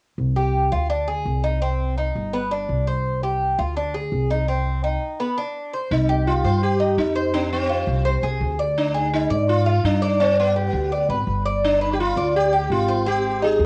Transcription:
0.18 C2
0.36 G4
0.72 D2 F4
0.90 D4
1.08 G#4
1.25 C2
1.44 D#4
1.62 C4
1.98 D#4
2.15 G1
2.33 B3
2.51 D4
2.69 C2
2.87 C5
3.23 G4
3.59 D2 F4
3.77 D4
3.94 G#4
4.12 C2
4.31 D#4
4.48 C4
4.84 D#4
5.20 B3
5.38 D4
5.73 C5
5.91 C2 D#4
6.09 G4
6.27 F4
6.44 G2 C5
6.63 G4
6.80 D#4
6.97 F2 D#4
7.15 C5
7.34 C4 D4
7.52 C4
7.69 F4
7.87 C2
8.05 C5
8.23 C2 G#4
8.41 D2
8.59 D5
8.78 D4
8.94 G#4
9.14 D#4
9.30 G#2 D5
9.49 F4
9.66 F4
9.84 G2 D4
10.02 D5
10.20 C4 D4
10.40 B3
10.56 G4
10.73 D2
10.92 D5
11.09 G#1 B4
11.27 G1
11.46 D5
11.65 D4
11.81 B4
11.93 G4
12.00 F4
12.16 D2 D5
12.36 G4
12.53 G4
12.70 G#1 F4
12.88 C5
13.06 C4 G4
13.42 D#4 G#4
13.59 D#2

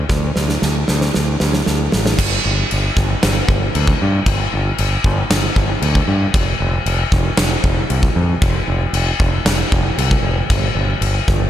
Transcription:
0.09 D2, kick, snare
0.36 D2, snare
0.49 snare
0.62 D2, snare
0.88 D2, snare
1.01 snare
1.14 D2, snare
1.40 D2, snare
1.53 snare
1.66 D2, snare
1.92 A1, snare
2.06 snare
2.19 G1, kick, crash
2.46 G1
2.71 G1, crash
2.97 G1, kick, snare
3.23 G1, snare, crash
3.48 G1, kick
3.75 D2, crash
3.87 kick
4.02 G2
4.26 G1, kick, crash
4.54 G1
4.78 G1, crash
5.04 G1, kick
5.30 G1, snare, crash
5.56 G1, kick
5.82 D2, crash
5.95 kick
6.08 G2
6.34 F1, kick, crash
6.60 F1
6.86 F1, crash
7.12 F1, kick, snare
7.37 F1, snare, crash
7.64 F1, kick
7.90 C2, crash
8.03 kick
8.16 F2
8.42 F1, kick, crash
8.68 F1
8.93 F1, crash
9.20 F1, kick
9.45 F1, snare, crash
9.72 F1, kick
9.98 C2, crash
10.11 kick
10.23 F1
10.50 G1, kick, crash
10.75 G1
11.01 G1, crash
11.28 G1, kick, snare

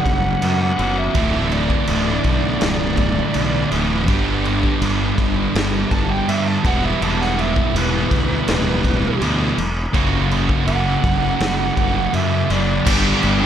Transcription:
Already playing: F#2 C#3 F#3 B3 C#4 F#4 F#5
0.06 F#1 C#4, kick, crash
0.42 F#2 B3, crash
0.62 F#5
0.78 F#1 F#2 C#3 F#3 B3 C#4 F#4, crash
0.98 E5
1.14 D1 D2 A2 D3 E3 A3 D4, kick, crash
1.52 D5, crash
1.70 kick
1.87 D1, crash
2.24 B1, kick, crash
2.61 B0, snare, crash
2.97 kick, crash
3.34 B1, crash
3.71 D1 D2 A2 D3 E3 A3 D4, crash
4.07 G1 G2 D3 G3 B3 D4 G4, kick, crash
4.45 crash
4.63 kick
4.81 G1, crash
5.18 G1, kick, crash
5.55 G1, snare, crash
5.91 G1 A5, kick, crash
6.10 G5
6.28 G2 E5, crash
6.48 A5
6.64 E1 E2 B2 E3 G3 B3 E4 F#5, kick, crash
6.84 E5
7.01 E1 A5, crash
7.21 F#5, snare
7.39 E5, crash
7.56 kick
7.75 E1 B4, crash
8.11 D2, kick, crash
8.48 D1, snare, crash
8.84 kick, crash
9.21 D2 E2 B2 E3 G3 B3 E4, crash
9.58 E1, crash
9.93 F#1 F#2 C#3 F#3 A#3 C#4 F#4, kick, crash
10.31 crash
10.49 kick
10.67 F#1 F#5, crash
11.03 F#1, kick, crash
11.40 F#1, snare, crash
11.77 F#1, kick, crash
12.13 F#2 E5, crash
12.49 F#1 F#2 C#3 F#3 A#3 C#4 F#4 D5, crash
12.86 G1 G2 D3 G3 B3 D4 G4, kick, crash
13.22 G1 G3 B3 D4 G4, crash
13.41 B3 D4 G4

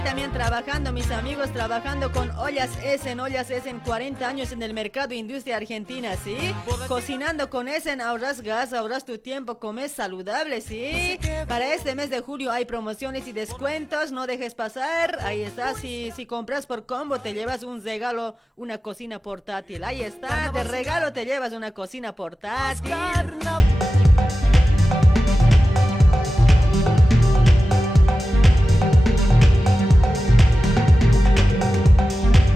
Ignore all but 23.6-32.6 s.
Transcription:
Already playing: G3 G4 A#4
23.69 F2, closed hi-hat
23.81 G3, cross-stick, closed hi-hat, open hi-hat, cowbell
23.94 G2, closed hi-hat
24.05 G1 G2 D5, kick, closed hi-hat
24.18 G3, snare, closed hi-hat, cowbell
24.30 closed hi-hat, open hi-hat
24.42 G1 A#3
24.54 G2, kick, snare, clap, closed hi-hat, cowbell
24.67 G2, closed hi-hat
24.78 D1 G2, closed hi-hat, open hi-hat, mid tom
24.91 G3, snare, closed hi-hat, mid tom, cowbell
25.03 D3, kick, closed hi-hat
25.16 F1, cross-stick, snare, closed hi-hat
25.27 G3, snare, open hi-hat
25.40 A#2, closed hi-hat, mid tom, cowbell
25.51 G1 F2, kick, snare, clap, closed hi-hat
25.64 G2, closed hi-hat
25.76 G2, closed hi-hat, open hi-hat, cowbell
25.89 G3, closed hi-hat
26.00 G1 D3, kick, closed hi-hat
26.13 snare, closed hi-hat, cowbell
26.25 C3, open hi-hat
26.38 G1 A#2, snare
26.49 kick, snare, clap, closed hi-hat, cowbell
26.62 G2, closed hi-hat
26.73 D1 G3, closed hi-hat, open hi-hat, mid tom
26.86 A2, cross-stick, mid tom, cowbell
26.98 D3, kick, closed hi-hat
27.11 F1 A#2, snare, closed hi-hat, mid tom
27.22 C3, closed hi-hat, open hi-hat
27.35 A#2, closed hi-hat, cowbell
27.47 G1 A#2, kick, snare, clap, closed hi-hat
27.60 G2, closed hi-hat
27.71 G2, cross-stick, closed hi-hat, open hi-hat, cowbell
27.84 closed hi-hat
27.95 G1 G2 A#4, kick, closed hi-hat
28.08 G3, snare, closed hi-hat, cowbell
28.20 closed hi-hat, open hi-hat
28.33 G1 A#3
28.44 G2, kick, snare, clap, closed hi-hat, cowbell
28.57 G2, closed hi-hat
28.69 D1 G2, closed hi-hat, open hi-hat, mid tom
28.82 G3, mid tom, cowbell
28.93 D3, kick, closed hi-hat
29.06 F1, cross-stick, snare, closed hi-hat
29.17 G3, closed hi-hat, open hi-hat
29.30 A#2, mid tom, cowbell
29.42 G1, kick, snare, clap, closed hi-hat
29.55 G2, closed hi-hat
29.66 G2, closed hi-hat, open hi-hat, cowbell
29.79 G3, closed hi-hat
29.91 G1 D3, kick, closed hi-hat
30.03 snare, closed hi-hat, cowbell
30.15 C3, open hi-hat
30.28 G1 A#2, snare, closed hi-hat
30.39 A#2, kick, snare, clap, closed hi-hat, cowbell
30.52 G2, closed hi-hat
30.64 D1 G3, snare, closed hi-hat, open hi-hat, mid tom
30.77 A2, cross-stick, snare, closed hi-hat, mid tom, cowbell
30.88 D3, kick, closed hi-hat
31.01 G1 A#2, snare, closed hi-hat, mid tom
31.12 F3, closed hi-hat, open hi-hat
31.25 clap, closed hi-hat, cowbell
31.37 F1 G2, snare, clap, closed hi-hat
31.50 G3, closed hi-hat
31.61 G2, cross-stick, closed hi-hat, open hi-hat, cowbell
31.74 F2, snare, closed hi-hat
31.86 G1 G2 D5, kick, closed hi-hat
31.98 G3, snare, closed hi-hat, cowbell
32.10 closed hi-hat, open hi-hat, ride
32.23 G1 A#3
32.34 G2, kick, snare, clap, closed hi-hat, cowbell
32.47 G2, closed hi-hat

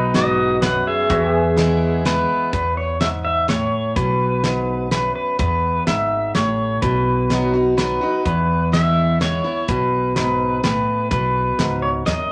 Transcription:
Already playing: B1 B2 D#4 F#4 B4 D#5
0.14 G#2 F#4 D#5, snare, closed hi-hat
0.62 F#2 B4 F#5, snare, closed hi-hat
0.87 G#4 E5
1.10 E2 F#4 B4 E5, kick, closed hi-hat
1.35 G#4
1.56 E3 G#3 B3 E4, snare, closed hi-hat
2.05 E3 G#3 B3 E4 B4, snare, closed hi-hat
2.53 E2 B4, kick, closed hi-hat
2.77 C#5
3.00 G#2 E5, snare, closed hi-hat
3.25 E5
3.48 A2 C#5, snare, closed hi-hat
3.96 B1 B2 B4, kick, closed hi-hat
4.44 G#2, snare, closed hi-hat
4.91 F#2 B4, snare, closed hi-hat
5.16 B4
5.39 E2 B4, kick, closed hi-hat
5.87 G#1 G#2 E5, snare, closed hi-hat
6.34 A1 A2 C#5, snare, closed hi-hat
6.82 B1 B2 B4, kick, closed hi-hat
7.30 F#3 B3 D#4 F#4, snare, closed hi-hat
7.54 D#4 F#4
7.77 F#3 B3 D#4 F#4 B4, snare, closed hi-hat
8.01 D#4 F#4
8.25 E2 B4, kick, closed hi-hat
8.72 E3 G#3 B3 E4 E5, snare, closed hi-hat
9.20 E3 G#3 B3 E4 C#5, snare, closed hi-hat
9.44 B3 E4
9.68 B1 B2 B4, kick, closed hi-hat
10.16 G#2 B4, snare, closed hi-hat
10.63 A2 B4, snare, closed hi-hat
11.11 B1 B2 B4, kick, closed hi-hat
11.59 C#2 G#2, snare, closed hi-hat
11.82 C#5
12.06 D#2 F#2 D#5, snare, closed hi-hat

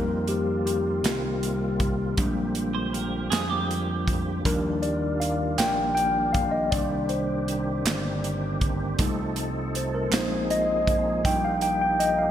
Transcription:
Already playing: F2 D#3 G3 A#3 C4 D#4 F4 A#4
0.28 G4, closed hi-hat
0.66 G4, closed hi-hat
1.04 C2, snare, closed hi-hat
1.43 closed hi-hat
1.80 kick, closed hi-hat
2.17 A#1 D3 F3 G3 G#3 C4 D4 G4, kick, closed hi-hat
2.55 closed hi-hat
2.75 C5
2.93 A#4, closed hi-hat
3.30 F2 G#4, snare, closed hi-hat
3.50 G4
3.71 closed hi-hat
4.08 kick, closed hi-hat
4.45 D#2 D#3 F3 G3 D4 F4 A#4, kick, closed hi-hat
4.82 D5, closed hi-hat
5.20 F5, closed hi-hat
5.58 A#1 G5, snare, clap, closed hi-hat
5.95 G5, closed hi-hat
6.33 F5, kick, closed hi-hat
6.51 D#5
6.71 C2 D#3 A#3 C4 D4 G4 D5, kick, closed hi-hat
7.09 C5, closed hi-hat
7.48 closed hi-hat
7.85 G1, snare, clap, closed hi-hat
8.24 closed hi-hat
8.61 kick, closed hi-hat
8.98 C2 F3 G3 A3 D#4 A4, kick, closed hi-hat
9.36 closed hi-hat
9.75 C5, closed hi-hat
9.95 A#4
10.11 A#1 G#3 A#3 C4 D#4 G#4 C5, snare, clap, closed hi-hat
10.50 D#5, closed hi-hat
10.87 kick, closed hi-hat
11.24 A#1 G3 A#3 D#4 G4 G5, kick, closed hi-hat
11.45 F5
11.61 G5, closed hi-hat
11.81 G5
12.00 D#5, closed hi-hat
12.19 F5

